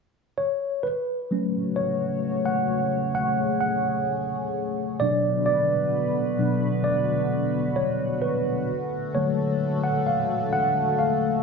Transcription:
0.38 tine electric piano C#5
0.83 tine electric piano B4
1.30 analog synth pad C#3 A3 F#4 C#5, tine electric piano F#3 A3 C#4
1.76 tine electric piano C#5
2.46 tine electric piano F#5
3.15 analog synth pad G#4, tine electric piano F#5
3.61 tine electric piano F#5
5.00 tine electric piano B2 F#3 D4 D5, analog synth pad D3 B3 F#4 B4
5.46 tine electric piano D5
6.39 tine electric piano B2 F#3 D4
6.84 tine electric piano D5
7.76 tine electric piano C#5
8.22 tine electric piano B4
8.70 analog synth pad D3 A3 A4
9.15 tine electric piano D3 F#3 A3 C#5
9.84 tine electric piano F#5
10.07 tine electric piano F5
10.53 tine electric piano F#5
10.99 tine electric piano F5

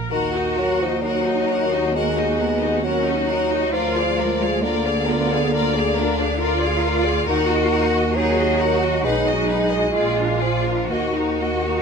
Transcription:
Already playing: viola section A#4
0.10 double bass section D#2, bassoon D#3, cello section F#4, viola section F#4, violin section A#4 F#5
0.34 viola section D#4, violin section F#4 D#5
0.57 bassoon F#3, viola section F#4, violin section A#4 F#5
0.79 bassoon F3, viola section D#4, violin section F#4 D#5
1.02 bassoon F#3, cello section D#4, viola section F#4, violin section A#4 F#5
1.26 viola section D#4, violin section F#4 D#5
1.48 viola section F#4, violin section A#4 F#5
1.73 viola section D#4, violin section F#4 D#5
1.94 bassoon G#3, cello section A#3, viola section F#4, violin section A#4 F#5
2.17 viola section D#4, violin section F#4 D#5
2.39 cello section B3, viola section F#4, violin section A#4 F#5
2.60 viola section D#4, violin section F#4 D#5
2.83 bassoon F#3, cello section C#4, viola section F#4, violin section A#4 F#5
3.04 viola section D#4, violin section D#5
3.09 violin section F#4
3.27 cello section D#4, viola section F#4, violin section F#5
3.31 violin section A#4
3.50 viola section D#4, violin section F#4 D#5
3.72 double bass section D2, bassoon F3, viola section F4, cello section F4, violin section A#4 D5
3.95 viola section G#4, violin section D5 F5
4.18 cello section G#3, viola section F4, violin section A#4 D5
4.39 viola section G#4, violin section D5 F5
4.62 bassoon D3, cello section A#3, viola section F4, violin section A#4 D5
4.85 viola section G#4, violin section D5 F5
5.07 cello section B3, viola section F4, violin section A#4 D5
5.32 viola section G#4, violin section D5 F5
5.53 cello section A#3, viola section F4, violin section A#4 D5
5.74 viola section G#4, violin section D5 F5
5.96 cello section D4, viola section F4, violin section A#4 D5
6.18 viola section G#4, violin section D5 F5
6.38 viola section F4, cello section F4, violin section A#4
6.43 violin section D5
6.60 viola section G#4, violin section D5
6.64 violin section F5
6.81 viola section F4, violin section A#4
6.87 violin section D5
7.04 viola section G#4, violin section D5
7.08 violin section F5
7.26 double bass section D#2, bassoon D#3, viola section D#4, cello section F#4, violin section A#4 F#5
7.48 violin section F#4, viola section F#4
7.53 violin section D#5
7.68 violin section A#4
7.73 viola section D#4, violin section F#5
7.91 violin section F#4, viola section F#4
7.97 violin section D#5
8.13 bassoon F#3, viola section D#4, cello section G#4, violin section A#4
8.18 violin section F#5
8.35 violin section F#4, viola section F#4
8.40 violin section D#5
8.57 viola section D#4, cello section F#4, violin section A#4 F#5
8.79 violin section F#4, viola section F#4
8.84 violin section D#5
9.02 double bass section B1, bassoon G#3, cello section D#4, viola section D#4, violin section B4 F#5
9.26 viola section F#4, violin section D#5
9.48 viola section D#4, violin section B4 F#5
9.71 viola section F#4, violin section D#5
9.93 double bass section A#1, cello section F4, violin section G#4 D5
9.97 viola section F4
10.17 viola section D4, violin section F4 A#4
10.41 bassoon F3, viola section F4, violin section G#4 D5
10.64 viola section D4, violin section F4 A#4
10.89 double bass section D#2, bassoon D#3, viola section A#3, cello section F#4, violin section F#4 D#5
11.14 viola section D#4, violin section D#4 A#4
11.40 viola section A#3, violin section F#4 D#5
11.63 viola section D#4
11.68 violin section D#4 A#4

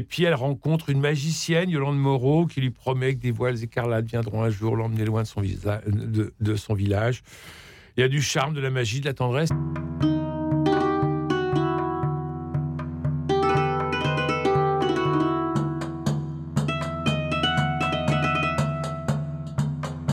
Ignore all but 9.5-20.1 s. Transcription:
Already playing: double bass E2, qanun E4 F#4
9.51 darbuka dum
9.76 darbuka tek
9.87 darbuka ka
10.01 qanun D#4, darbuka dum
10.15 darbuka ka
10.27 darbuka ka
10.51 darbuka dum
10.66 qanun G4
10.72 qanun F#4
10.77 qanun G4, darbuka tek
11.02 darbuka dum
11.28 qanun F#4, darbuka ka
11.41 darbuka ka
11.52 double bass E2, qanun E4, darbuka dum
11.78 darbuka tek
11.91 darbuka ka
12.03 darbuka dum
12.17 darbuka ka
12.29 darbuka ka
12.54 darbuka dum
12.79 darbuka tek
13.05 darbuka dum
13.29 qanun G4, darbuka ka
13.43 qanun A4, darbuka ka
13.49 qanun B4
13.55 qanun A4, darbuka dum
13.80 darbuka tek
13.92 qanun B4, darbuka ka
14.01 qanun C5 D#5, darbuka dum
14.17 qanun B4
14.29 qanun A4, darbuka ka
14.45 qanun G4
14.55 darbuka dum
14.81 qanun F#4, darbuka tek
14.89 qanun E4
14.96 qanun F#4
15.05 darbuka dum
15.13 qanun D#4
15.18 qanun E4, darbuka ka
15.31 darbuka ka
15.55 double bass E2, riq, darbuka dum
15.81 riq, darbuka tek
15.94 darbuka ka
16.06 riq, darbuka dum
16.32 darbuka ka
16.56 riq, darbuka dum
16.68 qanun E5
16.81 riq, darbuka tek
17.06 qanun D#5, riq, darbuka dum
17.32 qanun E5, darbuka ka
17.43 qanun F#5, riq, darbuka ka
17.57 riq, darbuka dum
17.81 qanun E5, riq, darbuka tek
17.92 qanun D#5, darbuka ka
18.08 qanun E5 F#5, riq, darbuka dum
18.21 qanun D#5 E5, darbuka ka
18.33 qanun D#5, darbuka ka
18.43 qanun E5
18.58 riq, darbuka dum
18.84 riq
19.08 riq, darbuka dum
19.34 darbuka ka
19.47 riq, darbuka ka
19.58 double bass E2, riq, darbuka dum
19.83 riq, darbuka tek
19.96 darbuka ka
20.08 riq, darbuka dum

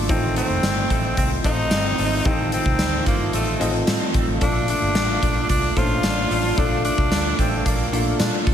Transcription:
Already playing: grand piano A#2 D4 F4 A4 D5, clean electric guitar A3 D4, analog synth pad C6
0.08 fingered electric bass A1, grand piano A2 C4 D#4 F4 A4 D#5, clean electric guitar D#3, tenor saxophone C4, analog synth pad F4 D#5 A5, kick, closed hi-hat
0.36 clean electric guitar A3, tenor saxophone C4, closed hi-hat
0.50 fingered electric bass F1
0.63 fingered electric bass G1, clean electric guitar C4, snare, closed hi-hat, tambourine
0.90 fingered electric bass A1, clean electric guitar A3, kick, closed hi-hat
1.17 fingered electric bass C2, clean electric guitar C4, tenor saxophone C4, kick, closed hi-hat
1.44 fingered electric bass A1, clean electric guitar A3, grand piano C4 D#4 F4 A4 D#5, tenor saxophone D#4, kick, closed hi-hat
1.71 fingered electric bass G1, clean electric guitar C4, snare, closed hi-hat, tambourine
1.98 fingered electric bass G#1, clean electric guitar A3, open hi-hat
2.25 fingered electric bass A1, grand piano A2 C4 D#4 F4 G4 D#5, clean electric guitar D#3, tenor saxophone C4, kick, closed hi-hat
2.32 grand piano A4
2.52 clean electric guitar A3, tenor saxophone C4, closed hi-hat
2.66 fingered electric bass C2, kick
2.79 fingered electric bass D2, clean electric guitar C4, snare, closed hi-hat, tambourine
3.06 fingered electric bass G1, clean electric guitar A3, tenor saxophone A#3, kick, closed hi-hat
3.33 fingered electric bass A1, tenor saxophone A3, clean electric guitar C4, closed hi-hat
3.60 fingered electric bass A1, clean electric guitar A3, grand piano C4 D#4 F4 A4 D#5, closed hi-hat
3.87 fingered electric bass A2, clean electric guitar C4, snare, closed hi-hat, tambourine
4.14 fingered electric bass A1, clean electric guitar A3, kick, closed hi-hat
4.28 fingered electric bass A1
4.41 fingered electric bass A#1, grand piano A#2 A3 D4 F4 A4 D5, clean electric guitar A3, tenor saxophone D4, analog synth pad D5 F5, kick, closed hi-hat
4.68 clean electric guitar A3, tenor saxophone D4, closed hi-hat
4.82 fingered electric bass G1
4.95 fingered electric bass A1, clean electric guitar D4, snare, closed hi-hat, tambourine
5.22 fingered electric bass A#1, clean electric guitar A3, kick, closed hi-hat
5.49 fingered electric bass C2, clean electric guitar D4, tenor saxophone D4, kick, closed hi-hat
5.76 fingered electric bass A#1, grand piano A#2 C#4 F4 A4 C5, clean electric guitar A3, tenor saxophone F4, kick, closed hi-hat
5.82 grand piano D4
6.03 fingered electric bass A1, clean electric guitar D4, snare, closed hi-hat, tambourine
6.31 fingered electric bass A1, clean electric guitar A3, open hi-hat
6.58 fingered electric bass A#1, grand piano A#2 A3 D4 F4 A4 D5, clean electric guitar A3, tenor saxophone D4, kick, closed hi-hat
6.85 clean electric guitar A3, tenor saxophone D4, closed hi-hat
6.98 fingered electric bass C2, kick
7.12 fingered electric bass D2, clean electric guitar D4, snare, closed hi-hat, tambourine
7.39 fingered electric bass A1, clean electric guitar A3, tenor saxophone C4, kick, closed hi-hat
7.66 fingered electric bass A#1, tenor saxophone A#3, clean electric guitar D4, kick, closed hi-hat
7.92 fingered electric bass A#1, grand piano A#2 D4 F4 A4 F5, clean electric guitar A3, closed hi-hat
8.20 fingered electric bass A#2, clean electric guitar D4, snare, closed hi-hat, tambourine
8.46 fingered electric bass A#1, clean electric guitar A3, kick, open hi-hat

